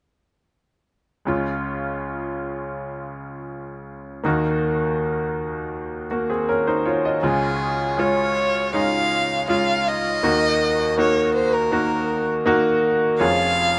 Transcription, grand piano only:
1.25 4.21 C#2 soft
1.25 4.21 C#3 soft
1.25 4.20 G#3 soft
1.25 4.21 C#4 soft
1.25 4.22 F4 soft
4.23 7.19 D#2 soft
4.23 7.19 D#3 soft
4.23 6.06 A#3 soft
4.23 6.07 D#4 soft
4.23 6.07 F#4 medium
6.11 6.29 A#3 soft
6.11 6.28 F#4 soft
6.30 6.48 C4 soft
6.30 6.47 G#4 soft
6.49 6.66 C#4 soft
6.49 6.66 A#4 medium
6.67 6.85 D#4 soft
6.67 6.85 C5 soft
6.86 7.04 F4 soft
6.86 7.03 C#5 soft
7.05 7.41 F#4 soft
7.05 7.40 D#5 soft
7.23 10.19 C#2 soft
7.23 10.19 C#3 soft
7.23 7.94 G#3 medium
7.23 7.95 C#4 soft
7.23 7.95 F4 medium
7.97 8.69 G#3 soft
7.97 8.70 C#4 soft
7.97 8.70 F4 medium
8.73 9.45 G#3 soft
8.73 9.45 C#4 soft
8.73 9.45 D#4 medium
9.48 10.19 G#3 medium
9.48 10.19 C#4 soft
9.48 10.20 F4 medium
10.23 13.16 D#2 soft
10.23 13.16 D#3 soft
10.23 10.94 A#3 medium
10.23 10.94 D#4 soft
10.23 10.95 F#4 medium
10.98 11.68 A#3 medium
10.98 11.69 D#4 soft
10.98 11.69 F#4 medium
11.71 12.42 A#3 soft
11.71 12.42 D#4 soft
11.71 12.43 F#4 medium
12.46 13.16 A#3 medium
12.46 13.16 D#4 medium
12.46 13.17 F#4 medium
13.20 13.78 F1 soft
13.20 13.78 F2 soft
13.20 13.78 C#4 medium
13.20 13.78 F4 medium
13.20 13.78 G#4 medium

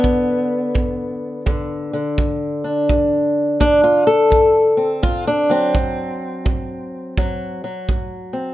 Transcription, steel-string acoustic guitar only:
0.00 1.46 D3 soft
0.00 1.95 B3 loud
0.04 0.70 G2 medium
0.75 1.41 G2 medium
1.46 2.13 G2 medium
1.46 1.92 D3 soft
1.93 5.75 D3 soft
2.18 2.84 G2 medium
2.64 3.61 D4 medium
2.90 3.56 D2 medium
3.60 4.27 D2 medium
3.60 3.83 D4 loud
3.84 4.06 F4 medium
4.07 5.03 A4 medium
4.30 4.97 D2 medium
4.77 5.50 C4 soft
5.03 5.69 D2 medium
5.03 5.27 F4 medium
5.27 5.51 D4 medium
5.50 7.17 F#3 soft
5.50 7.65 C4 loud
5.75 6.41 D2 medium
6.45 7.12 D2 medium
7.18 7.83 D2 medium
7.18 7.63 F#3 medium
7.64 8.54 F#3 soft
7.89 8.54 D2 medium
8.33 8.54 C4 soft

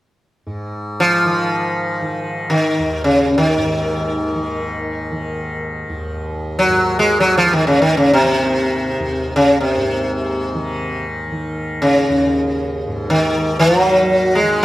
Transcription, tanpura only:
0.46 3.56 G#2 soft
1.25 2.02 D#3 soft
2.02 4.34 D#3 soft
2.79 5.89 D#2 soft
3.57 6.67 G#2 soft
4.34 5.11 D#3 soft
5.11 7.45 D#3 soft
5.89 8.99 D#2 soft
6.67 9.76 G#2 soft
7.45 8.23 D#3 soft
8.23 10.54 D#3 soft
8.99 12.08 D#2 soft
9.77 12.86 G#2 soft
10.54 11.32 D#3 soft
11.32 13.65 D#3 soft
12.09 14.64 D#2 soft
12.87 14.64 G#2 medium
13.65 14.42 D#3 medium
14.42 14.64 D#3 medium

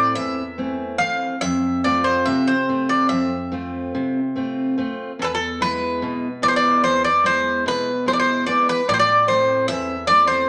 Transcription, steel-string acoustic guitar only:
0.00 0.13 A2 medium
0.00 0.41 A3 soft
0.00 0.41 C4 soft
0.00 0.41 E4 soft
0.16 0.98 E2 medium
0.58 1.26 E3 medium
0.58 0.99 A3 soft
0.58 1.00 C4 soft
1.00 1.34 A3 soft
1.00 1.35 C4 soft
1.42 2.24 F2 medium
1.85 2.52 A3 medium
1.85 2.52 C4 soft
1.85 2.53 F4 medium
2.27 3.08 C3 medium
2.69 3.36 A3 medium
2.69 3.36 C4 soft
2.69 3.36 F4 medium
3.10 3.91 F2 medium
3.52 4.19 A3 medium
3.52 4.19 C4 soft
3.52 4.19 F4 soft
3.95 4.75 C3 medium
4.36 4.77 A3 soft
4.36 4.77 C4 soft
4.36 4.77 F4 soft
4.78 5.11 A3 medium
4.78 5.11 C4 soft
4.78 5.11 F4 medium
5.19 5.99 E2 medium
5.61 6.27 G#3 medium
5.61 6.27 B3 soft
5.61 6.27 E4 soft
6.02 6.82 B2 medium
6.42 7.08 G#3 soft
6.42 7.08 B3 soft
6.42 7.09 E4 medium
6.84 7.64 E2 medium
7.24 7.90 G#3 medium
7.24 7.90 E4 medium
7.66 8.45 B2 medium
8.06 8.46 G#3 soft
8.06 8.47 E4 soft
8.47 8.80 G#3 soft
8.47 8.80 B3 soft
8.47 8.81 E4 medium
8.88 9.67 A2 medium
9.29 9.94 A3 medium
9.29 9.94 C4 soft
9.29 9.94 E4 soft
9.69 10.47 E2 medium
10.09 10.48 A3 medium
10.09 10.48 C4 soft
10.09 10.48 E4 medium

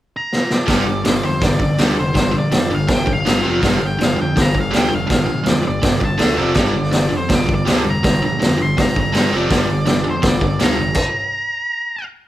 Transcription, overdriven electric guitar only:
0.66 0.84 G2 medium
0.66 0.84 D3 loud
0.66 0.85 G3 medium
0.87 1.03 G2 medium
0.87 1.03 D3 medium
1.05 1.21 G2 medium
1.05 1.21 D3 medium
1.23 1.40 G2 medium
1.23 1.40 D3 medium
1.42 1.58 G2 medium
1.42 1.58 D3 medium
1.59 1.76 G2 medium
1.59 1.76 D3 medium
1.78 1.95 G2 loud
1.78 1.95 D3 loud
1.78 1.96 G3 medium
1.96 2.13 G2 medium
1.96 2.13 D3 medium
2.14 2.31 G2 medium
2.14 2.31 D3 medium
2.32 2.49 G2 medium
2.32 2.49 D3 medium
2.52 2.69 G2 medium
2.52 2.69 D3 medium
2.71 2.87 G2 medium
2.71 2.87 D3 medium
2.88 3.05 G2 medium
2.88 3.05 D3 medium
3.06 3.23 G2 medium
3.06 3.23 D3 medium
3.25 3.42 G2 medium
3.25 3.43 D3 medium
3.25 3.43 G3 medium
3.43 3.60 F2 medium
3.43 3.61 C3 loud
3.43 3.61 F3 medium
3.61 3.78 G2 medium
3.61 3.79 D3 loud
3.61 3.80 G3 loud
3.80 3.97 G2 medium
3.80 3.97 D3 medium
3.98 4.15 G2 medium
3.98 4.15 D3 medium
4.16 4.33 G2 medium
4.16 4.33 D3 medium
4.36 4.52 G2 medium
4.36 4.52 D3 medium
4.55 4.70 G2 medium
4.55 4.70 D3 medium
4.71 4.88 G2 medium
4.71 4.89 D3 medium
4.71 4.90 G3 medium
4.90 5.06 G2 medium
4.90 5.06 D3 medium
5.07 5.25 G2 medium
5.07 5.25 D3 medium
5.26 5.44 G2 medium
5.26 5.44 D3 medium
5.45 5.62 G2 medium
5.45 5.62 D3 medium
5.63 5.80 G2 medium
5.63 5.81 D3 medium
5.82 5.99 G2 medium
5.82 5.99 D3 medium
6.00 6.17 G2 medium
6.00 6.17 D3 medium
6.18 6.36 D3 medium
6.18 6.37 A3 medium
6.18 6.37 D4 medium
6.36 6.54 F2 medium
6.36 6.55 C3 medium
6.36 6.55 F3 loud
6.54 6.73 G2 medium
6.54 6.73 D3 loud
6.54 6.73 G3 loud
6.74 6.90 G2 medium
6.74 6.90 D3 medium
6.91 7.08 G2 medium
6.91 7.09 D3 medium
7.09 7.27 G2 medium
7.09 7.27 D3 medium
7.29 7.45 G2 medium
7.29 7.46 D3 medium
7.46 7.64 G2 medium
7.46 7.64 D3 medium
7.66 7.83 G2 medium
7.66 7.83 D3 loud
7.66 7.84 G3 medium
7.84 8.01 G2 medium
7.84 8.01 D3 medium
8.03 8.20 G2 medium
8.03 8.20 D3 medium
8.22 8.38 G2 medium
8.22 8.38 D3 medium
8.40 8.56 G2 medium
8.40 8.57 D3 medium
8.58 8.75 G2 medium
8.58 8.75 D3 medium
8.77 8.93 G2 medium
8.77 8.93 D3 medium
8.96 9.11 G2 medium
8.96 9.12 D3 medium
9.12 9.30 G2 medium
9.12 9.30 D3 medium
9.12 9.31 G3 loud
9.31 9.48 F2 medium
9.31 9.49 C3 medium
9.31 9.49 F3 loud
9.50 9.66 G2 medium
9.50 9.66 D3 loud
9.50 9.68 G3 loud
9.67 9.84 G2 medium
9.67 9.84 D3 medium
9.86 10.03 G2 medium
9.86 10.03 D3 medium
10.04 10.21 G2 medium
10.04 10.21 D3 medium
10.22 10.39 G2 medium
10.22 10.39 D3 medium
10.41 10.58 G2 medium
10.41 10.58 D3 medium
10.60 10.77 G2 medium
10.60 10.77 D3 medium
10.60 10.77 G3 medium
10.78 10.94 G2 medium
10.78 10.94 D3 medium

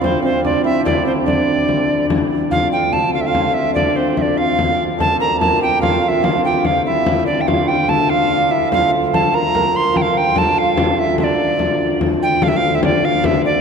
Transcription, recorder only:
0.03 0.22 C5 medium
0.24 0.43 C5 medium
0.45 0.64 D5 medium
0.65 0.84 E5 loud
0.86 1.05 D5 medium
1.06 1.12 C5 medium
1.27 2.06 D5 medium
2.51 2.71 F5 medium
2.72 2.94 G5 medium
2.93 3.13 A5 medium
3.14 3.22 F5 medium
3.21 3.28 E5 medium
3.27 3.55 F5 medium
3.54 3.74 E5 medium
3.74 3.98 D5 medium
3.96 4.19 C5 medium
4.17 4.23 E5 medium
4.22 4.39 D5 medium
4.37 4.84 F5 medium
5.00 5.19 A5 medium
5.20 5.39 A#5 medium
5.40 5.60 A5 medium
5.62 5.81 G5 medium
5.82 6.03 F5 medium
6.03 6.09 F5 medium
6.08 6.26 E5 medium
6.24 6.44 F5 medium
6.45 6.67 G5 medium
6.66 6.85 F5 medium
6.86 7.24 E5 medium
7.26 7.43 D5 medium
7.41 7.49 G5 medium
7.47 7.69 F5 medium
7.68 7.91 G5 medium
7.89 8.11 A5 medium
8.10 8.53 F5 loud
8.51 8.71 E5 medium
8.72 8.91 F5 medium
9.14 9.36 A5 medium
9.35 9.78 A#5 loud
9.76 9.98 C6 loud
9.97 10.03 G5 medium
10.02 10.19 F5 medium
10.17 10.40 G5 medium
10.38 10.60 A5 medium
10.58 11.01 F5 medium
10.99 11.19 E5 loud
11.20 11.97 D5 medium
11.20 11.25 E5 medium
12.23 12.45 G5 medium
12.43 12.50 F5 loud
12.48 12.58 E5 medium
12.56 12.77 F5 loud
12.75 12.84 E5 medium
12.84 13.06 D5 medium
13.05 13.27 F5 loud
13.25 13.45 E5 loud
13.45 13.61 D5 loud

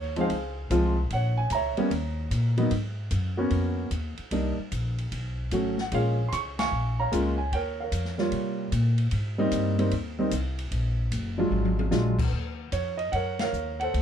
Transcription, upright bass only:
0.00 0.29 D#2 medium
0.29 0.69 C#2 medium
0.70 1.09 C2 medium
1.11 1.50 A#1 medium
1.50 1.75 C#2 medium
1.78 muted upright bass stroke soft
1.90 2.30 D#2 medium
2.31 2.70 A#2 medium
2.71 3.10 G#2 medium
3.11 3.50 F#2 loud
3.51 3.90 F2 medium
3.91 4.16 D#2 medium
4.19 muted upright bass stroke soft
4.31 4.56 C2 medium
4.58 muted upright bass stroke soft
4.72 5.11 A#1 medium
5.12 5.51 B1 medium
5.52 5.91 G#1 medium
5.92 6.31 A#1 medium
6.32 6.71 C#2 medium
6.71 7.11 A#1 medium
7.12 7.51 C#2 medium
7.52 7.91 D#2 medium
7.92 8.31 F2 medium
8.31 8.71 C3 medium
8.72 9.11 A#2 medium
9.12 9.51 G#2 medium
9.51 9.91 G2 medium
9.92 10.31 D#2 medium
10.32 10.71 C2 medium
10.71 11.11 A#1 medium
11.11 11.50 F#1 medium
11.50 11.90 G#1 medium
11.92 12.31 A#1 medium
12.32 12.71 D#2 medium
12.72 13.11 F2 medium
13.12 13.52 F#2 medium
13.53 13.92 D#2 medium
13.94 14.02 D2 medium

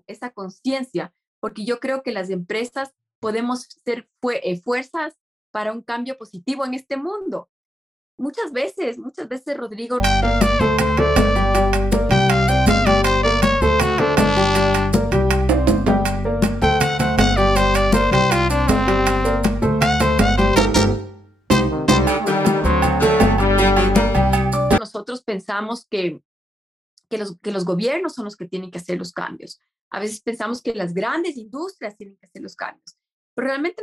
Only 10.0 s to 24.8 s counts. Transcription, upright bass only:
10.00 10.54 G1 medium
10.59 11.12 D2 loud
11.16 12.04 G1 medium
12.09 12.62 C2 loud
12.66 13.55 G1 loud
13.61 14.13 D2 medium
14.18 15.06 G1 medium
15.11 15.64 C2 medium
15.67 16.56 G1 medium
16.62 17.14 D2 medium
17.17 18.06 G1 medium
18.11 18.64 C2 medium
18.69 19.57 G1 medium
19.63 20.15 D2 medium
20.18 20.54 G1 loud
20.56 20.70 G1 medium
20.75 20.89 G1 loud
21.50 21.64 C2 loud
21.88 22.02 C2 loud
22.64 23.16 D2 medium
23.21 24.08 G1 medium
24.15 24.67 C2 medium
24.70 24.78 G1 loud

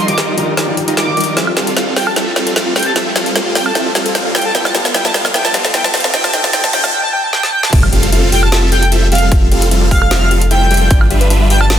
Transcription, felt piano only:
0.07 0.16 D#3 medium
0.07 0.17 D4 medium
0.07 0.17 F4 medium
0.07 0.17 G4 medium
0.37 0.65 D#3 loud
0.37 0.65 D4 medium
0.37 0.66 F4 medium
0.37 0.66 G4 loud
0.67 0.75 D#3 medium
0.67 0.75 D4 medium
0.67 0.76 F4 medium
0.67 0.76 G4 loud
0.76 1.05 D#3 medium
0.76 1.05 D4 medium
0.76 1.05 F4 medium
0.76 1.06 G4 medium
1.07 1.34 D#3 medium
1.07 1.35 D4 medium
1.07 1.35 F4 medium
1.07 1.35 G4 medium

